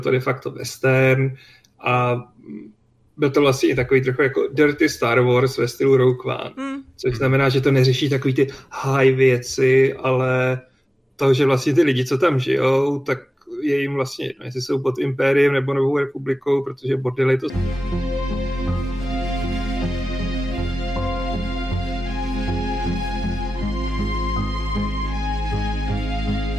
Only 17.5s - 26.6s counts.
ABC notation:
X:1
M:4/4
L:1/8
Q:1/4=79
K:Fm
V:1 name="Grand piano"
z3 e'4- e'- | e' [cc']4 [Aa]3- | [Aa]2 e'6 |]
V:2 name="Violin section"
c4 f2 e2 | f4 a4 | c'4 a2 f2 |]
V:3 name="Ambient pad"
[A,CFc]8 | [A,CFc]8 | [A,CEA]8 |]
V:4 name="Synth pluck" clef=bass
F, F A, F, z F F, A, | F, F A, F, z F F, A, | A, A C A, z A A, C |]
V:5 name="Cello section" clef=bass
F,, F,, F,, F,, z F,, F,, F,, | F,, F,, F,, F,, z F,, F,, F,, | A,, A,, A,, A,, z A,, A,, A,, |]
V:6 name="Sub bass" clef=bass
F,,,8 | F,,,8 | A,,,8 |]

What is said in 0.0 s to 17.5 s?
to de facto western a byl to vlastně i takový trochu jako dirty Star Wars ve stylu Rogue One. Hmm. Což znamená, že to neřeší takový ty high věci, ale to, že vlastně ty lidi, co tam žijou, tak je jim vlastně jedno, jestli jsou pod Impériem nebo Novou republikou, protože bordel je to